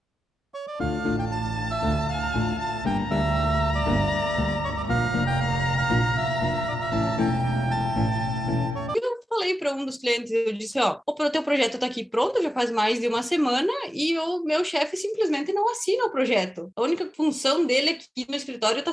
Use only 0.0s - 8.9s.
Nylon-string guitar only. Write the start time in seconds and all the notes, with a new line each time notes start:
0.79 D3 A3 D4 F4
1.04 D3 A3 D4 F4
1.82 D3 A3 D4 F4
2.34 D3 A3 D4 F4
2.85 D3 G3 A#3 D4 G4
3.10 D3 G3 A#3 D4 G4
3.86 D3 G3 A#3 D4 G4
4.37 D3 G3 A#3 D4 G4
4.88 F3 A#3 D4 F4
5.14 F3 A#3 D4 F4
5.90 F3 A#3 D4 F4
6.41 F3 A#3 D4 F4
6.91 E3 A3 C#4 E4
7.18 E3 A3 C#4 E4
7.95 E3 A3 C#4 E4
8.47 E3 A3 C#4 E4